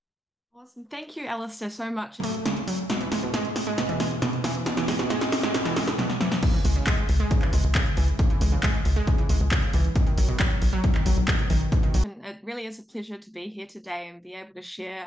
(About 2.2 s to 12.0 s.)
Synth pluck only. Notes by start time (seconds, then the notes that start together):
2.24 A3
2.46 C#3
2.68 F#3
2.90 B2
3.01 E3
3.12 G#3
3.23 B2
3.34 G#3
3.67 G#3
3.78 B2
3.89 E3
4.00 G#3
4.22 B2
4.44 E3
4.66 B2
4.77 E3
4.88 G#3
4.99 B2
5.10 G#3
5.43 G#3
5.54 B2
5.65 E3
5.76 G#3
5.98 B2
6.21 E3
6.43 C#3
6.54 E3
6.65 G#3
6.76 C#3
6.87 G#3
7.20 G#3
7.31 C#3
7.42 E3
7.53 G#3
7.75 C#3
7.97 E3
8.19 C#3
8.30 E3
8.41 G#3
8.52 C#3
8.63 G#3
8.96 G#3
9.07 C#3
9.18 E3
9.29 G#3
9.51 C#3
9.73 E3
9.96 B2
10.07 D#3
10.18 F#3
10.29 B2
10.40 F#3
10.73 F#3
10.84 B2
10.95 D#3
11.06 F#3
11.28 B2
11.50 D#3
11.72 B2
11.83 D#3
11.94 F#3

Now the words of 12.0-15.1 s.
And it really is a pleasure to be here today and be able to share